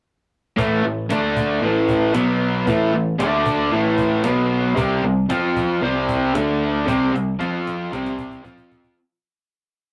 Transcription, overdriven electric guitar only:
0.57 A2 E3 A3
0.83 A2 E3
1.09 D3 A3 D4
1.62 A2 E3 A3
2.13 B2 F#3 B3
2.67 A2 E3 A3
2.93 A2 E3
3.18 D3 A3 D4
3.71 A2 E3 A3
4.24 B2 F#3 B3
4.75 C3 G3 C4
5.04 C3 G3
5.29 F3 C4 F4
5.82 C3 G3 C4
6.35 D3 A3 D4
6.87 C3 G3 C4
7.13 C3 G3
7.39 F3 C4 F4
7.92 C3 G3 C4
8.43 F3 C4 F4

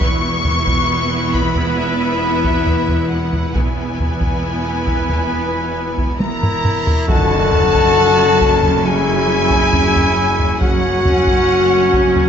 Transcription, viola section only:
0.02 B3 E4
3.54 B3 E4
7.10 F#3 C#4
10.60 F#3 C#4

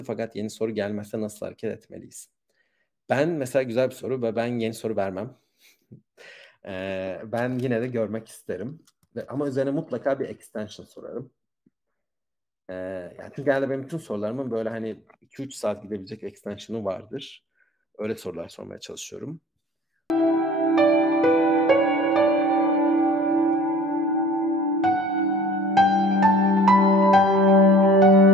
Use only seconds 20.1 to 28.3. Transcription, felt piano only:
Already playing: E5
20.77 D5
21.23 B4
21.69 C#5
22.16 D5
24.84 F#5
25.77 G5
26.22 A5
26.68 B5
27.13 G5
28.02 F#5

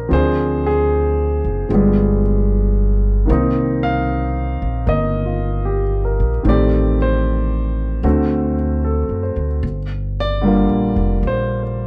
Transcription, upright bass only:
0.11 D2
1.44 F#1
1.70 G1
3.29 C2
4.62 A#1
4.87 G1
6.20 A#1
6.45 A1
8.03 D2
9.09 F#2
9.36 D2
9.63 G1
10.69 A#1
10.96 F1
11.23 A#1

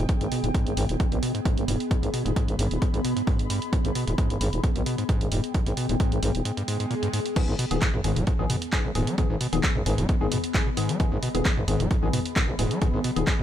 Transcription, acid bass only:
0.09 G#2
0.21 G2
0.32 B2
0.44 G#2
0.55 G#2
0.67 G2
0.77 G2
1.00 G#2
1.12 G2
1.23 B2
1.35 G#2
1.45 G#2
1.57 G2
1.68 G2
1.91 G#2
2.03 G2
2.14 B2
2.25 G#2
2.36 G#2
2.48 G2
2.59 G2
2.82 G#2
2.94 G2
3.05 B2
3.17 G#2
3.27 G#2
3.39 G2
3.50 G2
3.73 G#2
3.85 G2
3.95 B2
4.07 G#2
4.18 G#2
4.30 G2
4.41 G2
4.64 G#2
4.76 G2
4.86 B2
4.98 G#2
5.09 G#2
5.21 G2
5.32 G2
5.55 G#2
5.67 G2
5.77 B2
5.89 G#2
6.00 G#2
6.12 G2
6.23 G2
6.45 G#2
6.57 G2
6.68 G#2
6.80 G#2
6.91 A#2
7.03 G2
7.13 G#2
7.36 G#2
7.48 G#2
7.59 B2
7.82 G#2
7.94 B2
8.04 G#2
8.16 G#3
8.27 G#2
8.39 G#2
8.50 B2
8.73 G#2
8.85 B2
8.95 G#2
9.07 G#3
9.18 G#2
9.30 G#2
9.41 B2
9.64 G#2
9.76 B2
9.86 G#2
9.98 G#3
10.09 G#2
10.21 G#2
10.32 B2
10.54 G#2
10.66 B2
10.77 G#2
10.89 G#3
11.00 G#2
11.12 G#2
11.23 B2
11.45 G#2
11.57 B2
11.68 G#2
11.80 G#3
11.91 G#2
12.03 G#2
12.13 B2
12.36 G#2
12.48 B2
12.59 G#2
12.71 G#3
12.82 G#2
12.94 G#2
13.04 B2
13.27 G#2
13.39 B2

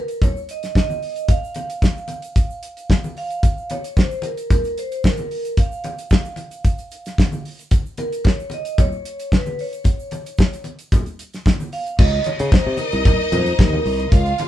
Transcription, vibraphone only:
Already playing: A#4
0.23 C#5
0.51 D#5
0.78 D#5
1.31 F5
3.18 F5
3.71 C#5
3.99 C5
4.25 A#4
4.52 A#4
4.79 C5
5.05 A#4
5.59 F5
7.99 A#4
8.26 C#5
8.54 D#5
8.80 C#5
9.35 B4
9.61 C#5
11.73 F5
11.99 D#5
12.26 C#5
12.52 C5
12.80 A#4
13.07 A#4
13.35 C5
13.60 A#4
14.13 F5

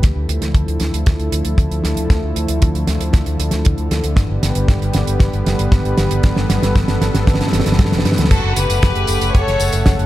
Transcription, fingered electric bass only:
0.04 D2
0.16 D2
0.29 D2
0.42 D2
0.54 D2
0.68 D2
0.81 D2
0.94 D2
1.07 D2
1.19 D2
1.32 D2
1.45 D2
1.58 D2
1.71 D2
1.84 D2
1.97 D2
2.10 D2
2.23 D2
2.36 D2
2.49 D2
2.62 D2
2.75 D2
2.88 D2
3.01 D2
3.14 D2
3.27 D2
3.40 D2
3.52 D2
3.66 D2
3.78 D2
3.91 D2
4.04 D2
4.17 G1
4.30 G1
4.43 G1
4.56 G1
4.68 G1
4.81 G1
4.94 G1
5.07 G1
5.20 G1
5.33 G1
5.46 G1
5.59 G1
5.72 G1
5.85 G1
5.98 G1
6.11 G1
6.24 G1
6.37 G1
6.50 G1
6.63 G1
6.76 G1
6.88 G1
7.01 G1
7.14 G1
7.27 G1
7.40 G2
7.53 G1
7.66 G1
7.79 G2
7.92 F1
8.05 G2
8.18 D2
8.31 F#1
8.44 F#1
8.57 F#1
8.70 F#1
8.83 F#1
8.96 F#1
9.09 F#1
9.21 F#1
9.35 F#1
9.47 F#1
9.60 F#1
9.73 F#1
9.87 F#1
9.99 F#1

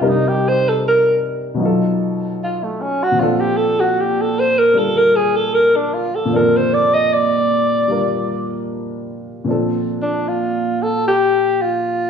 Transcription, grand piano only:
0.01 C3 G3 D4 D#4 A#4
1.54 B2 F#3
1.60 D#4 F4
1.65 A4
3.11 A#2 F3
3.17 C4 D4
3.23 A4
4.74 G3 D4 F4 A#4
6.25 A#2 F3
6.31 C4 D4
6.36 A4
7.88 G3 D4 F4 A#4
9.45 A#2 F3 C4 D4
9.51 A4

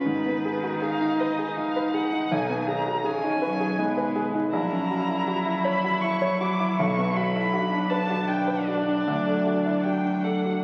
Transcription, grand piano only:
0.06 G#2
0.26 B3
0.45 G#4
0.63 F#4
0.82 G#4
1.01 D#4
1.20 B4
1.39 G#4
1.57 D#4
1.76 B4
1.94 G#4
2.13 D#4
2.32 B1
2.50 B3
2.68 G#4
2.87 F#4
3.05 G#4
3.23 D#4
3.42 B4
3.60 G#4
3.78 D#4
3.97 B4
4.16 G#4
4.35 D#4
4.53 A#1
4.72 C#4
4.91 F#4
5.09 E4
5.28 F#4
5.46 E4
5.65 C#5
5.84 F#4
6.03 E4
6.22 C#5
6.41 F#4
6.60 E4
6.79 B1
6.98 B3
7.17 F#4
7.35 E4
7.54 F#4
7.72 D4
7.91 B4
8.09 F#4
8.29 D4
8.47 B4
8.68 F#4
8.88 D4
9.08 D2
9.27 A3
9.47 F#4
9.66 E4
9.85 F#4
10.05 D4
10.24 A4
10.45 F#4

